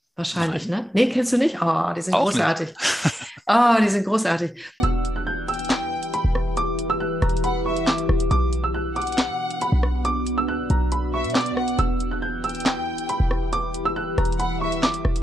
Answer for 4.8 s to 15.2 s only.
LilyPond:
<<
  \new Staff \with { instrumentName = "Upright piano" } { \time 4/4 \key e \dorian \tempo 4 = 138 e'''8. fis'''16 g'''8 e'''4. b''8 r8 | d'''8. e'''16 fis'''8 ais''8 b''8 cis'''8 d'''4 | d'''8. e'''16 fis'''8 d'''4. b''8 r8 | d'''8. e'''16 fis'''8 ais''8 b''8 cis'''8 d'''4 |
e'''8. fis'''16 g'''8 e'''4. b''8 r8 | d'''8. e'''16 fis'''8 ais''8 b''8 cis'''8 d'''4 | }
  \new Staff \with { instrumentName = "Violin section" } { \time 4/4 \key e \dorian r4. g''2~ g''8 | r2 fis''8 e''8 r4 | r4. fis''2~ fis''8 | r2 r8 e''8 d''8 fis''8 |
r4. g''2~ g''8 | r2 fis''8 e''8 r4 | }
  \new Staff \with { instrumentName = "Ambient pad" } { \time 4/4 \key e \dorian <e e' g' b'>1~ | <e e' g' b'>1 | <b d' fis'>1~ | <b d' fis'>1 |
<e e' g' b'>1~ | <e e' g' b'>1 | }
  \new Staff \with { instrumentName = "808-style bass" } { \clef bass \time 4/4 \key e \dorian e,,2~ e,,16 e,16. e,,16. r16 e,,8.~ | e,,8. fis,,16. e,,16. e,,4. g,,8 e,,8 | b,,2~ b,,16 b,8. r16 b,,8.~ | b,,4 d,16 b,,16 b,,4~ b,,16 b,8~ b,32 b,,8~ b,,32 |
e,,2~ e,,16 e,16. e,,16. r16 e,,8.~ | e,,8. fis,,16. e,,16. e,,4. g,,8 e,,8 | }
  \new DrumStaff \with { instrumentName = "Drums" } \drummode { \time 4/4 hh8 hh8 r8 hh32 hh32 hh32 hh32 <hc hh sn>8. hh16 hh8 ss8 | hh8 hh8 \tuplet 3/2 { r16 r16 r16 <hh ss>16 hh16 hh16 } hh8. hh16 <hc sn>16 hh16 ss16 hh16 | hh8 hh8 r8 hh32 hh32 hh32 hh32 <hc hh sn>8. hh16 hh8 ss8 | hh8 hh8 r8 hh8 hh8. hh32 hh32 <hc hh sn>32 hh32 hh16 ss16 hh16 |
hh8 hh8 r8 hh32 hh32 hh32 hh32 <hc hh sn>8. hh16 hh8 ss8 | hh8 hh8 \tuplet 3/2 { r16 r16 r16 <hh ss>16 hh16 hh16 } hh8. hh16 <hc sn>16 hh16 ss16 hh16 | }
>>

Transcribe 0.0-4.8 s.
Wahrscheinlich, Nein. ne? Nee, kennst du nicht? Oh, die sind auch großartig. Oh, die sind großartig.